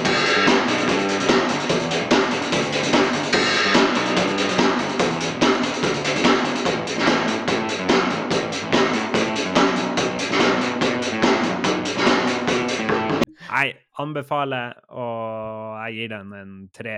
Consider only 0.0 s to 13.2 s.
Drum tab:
CC |x---------------|----------------|x---------------|----------------|
HH |-xx-x-xxxxxxx-xx|xxx-xxxxxxxxxxxx|-xx-x-xxxxxxx-xx|xxx-xxxxxxxxxxxx|
SD |----o-------o---|----o-------o---|----o-------o---|----o-------o---|
BD |o---o---o---o---|o---o---o---o---|o---o---o---o---|o---o---o---o---|

CC |----------------|----------------|----------------|----------------|
HH |x-x-x-x-x-x-x-x-|x-x-x-x-x-x-x-x-|x-x-x-x-x-x-x-x-|x-x-x-x-x-x-----|
SD |---oo-------o---|----o-------o---|---oo-------o---|---oo-----------|
BD |o---o---o---o---|o---o---o---o---|o---o---o---o---|o---o---o---o-o-|